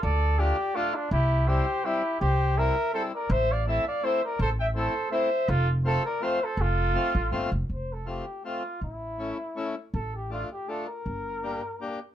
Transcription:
X:1
M:3/4
L:1/8
Q:"Swing" 1/4=164
K:F
V:1 name="Trumpet"
d2 d2 A F | G2 c2 G2 | c2 e2 c d | e f a f e d |
c g c2 e2 | A z c d f c | A4- A z | z6 |
z6 | z6 | z6 |]
V:2 name="Flugelhorn"
A2 G2 F D | E2 G2 E2 | G2 B2 A B | c d e d c B |
A e A2 c2 | F z A B c A | F4- F z | c A G2 F2 |
E4- E z | A G F G A B- | B4- B z |]
V:3 name="Accordion"
z2 [A,DF] z [A,DF] z | z2 [G,CE] z [G,CE] z | z2 [G,CE] z [G,CE] z | z2 [A,CE] z [A,CE] z |
z2 [A,CE] z [A,CE] z | z2 [A,CF] z [A,CF] z | z2 [A,CF] z [A,CF] z | z2 [A,CF] z [A,CF] z |
z2 [A,^CE] z [A,CE] z | z2 [A,DF] z [A,DF] z | z2 [B,DG] z [B,DG] z |]
V:4 name="Upright bass" clef=bass
D,,4 z2 | C,,4 z2 | C,,4 z2 | A,,,4 z2 |
A,,,4 z2 | F,,,4 z2 | F,,,3 A,,, G,,, F,,, | F,,,4 z2 |
A,,,4 z2 | A,,,4 z2 | G,,,4 z2 |]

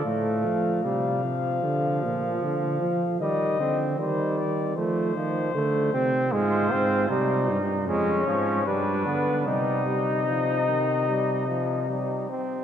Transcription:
X:1
M:4/4
L:1/8
Q:1/4=76
K:Fdor
V:1 name="Trumpet"
f8 | e2 c d c4 | [K:Cm] c3 z _d2 =B2 | e6- e z |]
V:2 name="Flugelhorn"
z8 | z8 | [K:Cm] F2 E2 _D2 =D2 | E6- E z |]
V:3 name="Trombone" clef=bass
=A,2 G, F,4- F, | G, C G,2 =A, F, A, C | [K:Cm] A, C G, z A, F, G, =B, | G, G, F, E, G, F, G, C |]
V:4 name="Bass trombone" clef=bass
=A,, F, C,2 D, B,, D, F, | E, D, E,2 F, E, D, C, | [K:Cm] A,, A,, C, G,, F,, A,, G,, D, | C,6- C, z |]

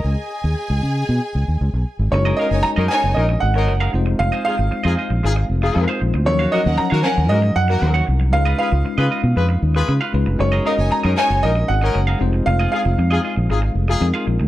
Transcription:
X:1
M:4/4
L:1/16
Q:1/4=116
K:Gblyd
V:1 name="Grand piano"
e12 z4 | d2 e2 b2 a2 e2 g4 z2 | f2 f8 z6 | d2 e2 b2 a2 e2 g4 z2 |
f2 f8 z6 | d2 e2 b2 a2 e2 g4 z2 | f2 f8 z6 |]
V:2 name="Violin section"
[Aa]16 | z3 [Eda] z2 [Eda]2 z8 | z16 | z3 [DBg] z2 [DBg]2 z8 |
z16 | z3 [Eda] z2 [Eda]2 z8 | z16 |]
V:3 name="Clean electric guitar"
z16 | z [ABe] [ABf] z2 [ABe] [ABe] z6 [ABf] z2 | z [Ace] [Acf] z2 [Ace] [Ace] z6 [Acf] z2 | z [Gdf] [Gdg] z2 [Gdf] [Gdf] z6 [Gdg] z2 |
z [F_ce] [Fcf] z2 [Fce] [Fce] z6 [Fcf] z2 | z [ABe] [ABf] z2 [ABe] [ABe] z6 [ABf] z2 | z [FAe] [FAf] z2 [FAe] [FAe] z6 [FAf] z2 |]
V:4 name="Horn section"
z16 | z2 [DEB] z2 [DEB] z2 [DEB] z2 [DEB]2 z3 | z2 [EFA] z2 [EFA] z2 [EFA] z2 [EFA]2 z3 | z2 [B,GB] z2 [B,GB] z2 [B,GB] z2 [B,GB]2 z3 |
z2 [FA_c] z2 [FAc] z2 [FAc] z2 [FAc]2 z3 | z2 [DEB] z2 [DEB] z2 [DEB] z2 [DEB]2 z3 | z2 [EFA] z2 [EFA] z2 [EFA] z2 [EFA]2 z3 |]
V:5 name="Tine electric piano"
z16 | [A,DEGB]12- [A,DEGB]2 [A,CEFc]2- | [A,CEFc]12 [A,CEFc]4 | [F,G,DEB]16 |
[A,DEF_c]12- [A,DEFc]2 [A,DEFc]2 | [A,DEGB]12- [A,DEGB]2 [A,CEFc]2- | [A,CEFc]12 [A,CEFB]4 |]
V:6 name="Fingered electric bass" clef=bass
D,, z2 E,, z D,, D,2 _C, z D,, E,, D,, _C,, z A,,, | G,,,2 z G,,, z G,, z G,,, B,,,2 A,,,2 G,,,2 F,,,2 | F,,, z2 A,,, z F,, z B,,, A,,,2 F,,,2 F,, z B,,, =D,, | E,,2 z E,, z E, z E,, A,,2 G,,2 E,,2 C,,2 |
D,,2 z D,, z D, z _C, F,,2 E,,2 D, z D,, F,,, | G,,,2 z G,,, z G,, z G,,, B,,,2 A,,,2 G,,,2 F,,,2 | F,,,2 z F,,, F,,2 z B,,, A,,,2 F,,,2 F,, z B,,, =D,, |]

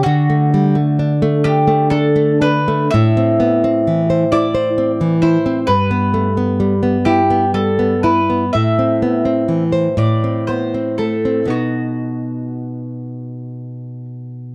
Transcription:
X:1
M:6/8
L:1/16
Q:3/8=42
K:Dmix
V:1 name="Mandolin"
F6 G2 A2 B2 | [K:Ador] e6 d4 c2 | B6 G2 A2 B2 | e6 d2 c2 A2 |
F8- F2 z2 |]
V:2 name="Nylon-string guitar"
D, A, G, A, D A, D A, D A, D A, | [K:Ador] A,, C B, C E, c E c C E, E C | G,, B, A, B, G, B, E B, G, B, E B, | A,, C B, C E, c A,, C B, C A, C |
[B,,B,^D]12 |]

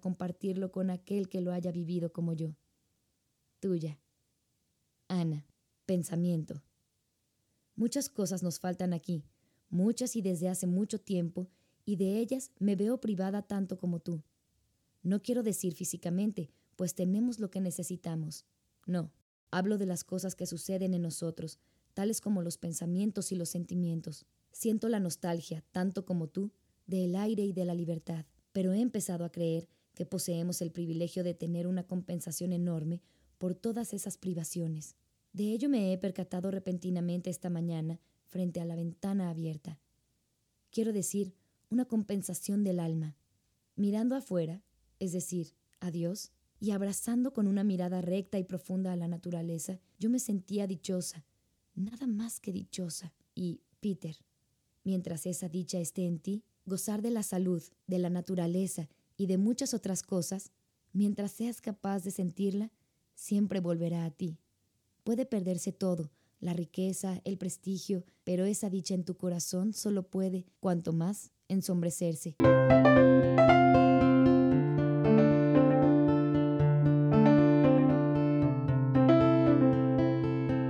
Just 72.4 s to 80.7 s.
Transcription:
X:1
M:4/4
L:1/16
Q:"Swing 16ths" 1/4=115
K:Dm
V:1 name="Steel-string acoustic guitar"
C,2 C2 F2 C2 F2 c2 C2 F2 | D,2 D2 A2 F2 D2 F2 A2 D2 | D,2 D2 A2 F2 D2 F2 A2 C,2 | C,2 C2 A2 E2 C2 E2 A2 C2 |]
V:2 name="Upright piano"
c2 e d c3 e f6 z2 | z4 A, D3 C C D4 z2 | z4 A, D3 C C D4 z2 | z2 C E3 D C4 z4 z |]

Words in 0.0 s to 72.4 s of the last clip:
compartirlo con aquel que lo haya vivido como yo. Tuya. Ana. Pensamiento. Muchas cosas nos faltan aquí, muchas y desde hace mucho tiempo, y de ellas me veo privada tanto como tú. No quiero decir físicamente, pues tenemos lo que necesitamos. No, hablo de las cosas que suceden en nosotros, tales como los pensamientos y los sentimientos. Siento la nostalgia, tanto como tú, del aire y de la libertad, pero he empezado a creer que poseemos el privilegio de tener una compensación enorme por todas esas privaciones. De ello me he percatado repentinamente esta mañana frente a la ventana abierta. Quiero decir, una compensación del alma. Mirando afuera, es decir, a Dios, y abrazando con una mirada recta y profunda a la naturaleza, yo me sentía dichosa, nada más que dichosa. Y, Peter, mientras esa dicha esté en ti, gozar de la salud, de la naturaleza y de muchas otras cosas, mientras seas capaz de sentirla, siempre volverá a ti. Puede perderse todo, la riqueza, el prestigio, pero esa dicha en tu corazón solo puede, cuanto más, ensombrecerse